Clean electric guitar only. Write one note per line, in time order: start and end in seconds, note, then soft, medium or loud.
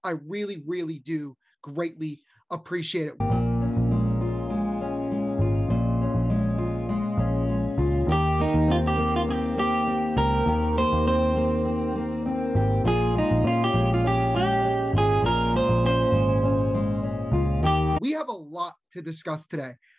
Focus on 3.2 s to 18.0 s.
8.12 8.41 G4 medium
8.41 8.70 D#4 medium
8.72 8.77 F4 medium
8.87 9.14 G4 medium
9.16 9.21 F4 medium
9.30 9.58 G4 medium
9.59 10.17 G4 medium
10.18 10.78 A#4 medium
10.78 11.05 C5 medium
11.08 12.22 C5 medium
12.88 13.14 G#4 medium
13.18 13.44 D#4 medium
13.47 13.63 F4 medium
13.64 13.90 G4 medium
13.94 14.06 F4 medium
14.07 14.35 G4 medium
14.36 14.91 G4 medium
14.98 15.23 G#4 medium
15.26 15.55 A#4 medium
15.57 15.85 C5 medium
15.86 16.99 C5 medium
17.66 17.94 G4 medium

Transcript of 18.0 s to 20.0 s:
We have a lot to discuss today.